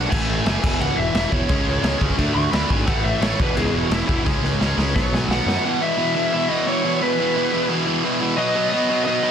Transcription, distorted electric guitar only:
Already playing: D4
0.10 A2 E3 A3
0.45 A2 E3 A3
0.62 E2 B2 E3
0.80 E2 B2 E3
1.15 E2 B2 E3
1.32 E2 B2 E3
1.50 C#3 G#3 C#4
1.83 C#3 G#3 C#4
2.01 C#3 G#3 C#4
2.18 D3 A3 D4
2.52 D3 A3 D4
2.69 D3 A3 D4
2.86 A2 E3 A3
3.21 A2 E3 A3
3.38 E2 B2 E3
3.55 E2 B2 E3
3.90 E2 B2 E3
4.07 E2 B2 E3
4.24 C#3 G#3 C#4
4.61 C#3 G#3 C#4
4.77 C#3 G#3 C#4
4.96 B2 F#3 B3
5.31 B2 F#3 B3
5.47 B2 F#3 B3
5.64 E2 B2 E3
5.81 E2 B2 E3
5.98 E2 B2 E3
6.16 E2 B2 E3
6.32 E2 B2 E3
6.50 E2 B2 E3
6.67 E2 B2 E3
6.84 E2 B2 E3
7.02 E2 B2 E3
7.19 E2 B2 E3
7.37 E2 B2 E3
7.52 E2 B2 E3
7.69 E2 B2 E3
7.86 E2 B2 E3
8.04 E2 B2 E3
8.21 E2 B2 E3
8.37 B2 F#3 B3
8.55 B2 F#3 B3
8.73 B2 F#3 B3
8.89 B2 F#3 B3
9.06 B2 F#3 B3
9.23 B2 F#3 B3

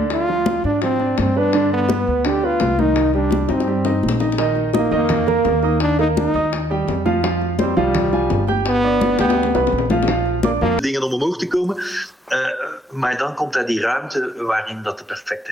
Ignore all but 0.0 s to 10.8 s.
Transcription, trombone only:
0.12 F4
0.66 D4
0.83 C4
1.21 C4
1.38 D4
1.73 B3
2.27 G4
2.45 F4
2.80 D#4
3.15 D4
3.52 C4
4.77 A#3
4.96 A#3
5.82 D4
6.00 D#4
6.18 D#4
7.60 G3
7.78 G3
8.67 B3
9.20 B3
10.44 A#3
10.61 A#3

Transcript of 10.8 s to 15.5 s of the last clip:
dingen om omhoog te komen? Uh, maar dan komt daar die ruimte waarin dat de perfecte